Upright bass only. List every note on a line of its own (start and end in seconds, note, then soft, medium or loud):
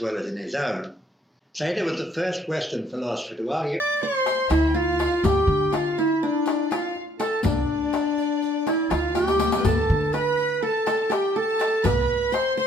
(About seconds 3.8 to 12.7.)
4.50 5.06 D2 medium
5.24 5.42 D2 medium
5.47 6.21 D3 medium
7.44 7.63 C2 medium
8.91 9.47 D2 medium
9.65 9.83 D2 medium
9.90 10.63 D3 medium
11.85 12.03 C2 medium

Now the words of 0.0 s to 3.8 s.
well as in his own. Plato was the first Western philosopher to argue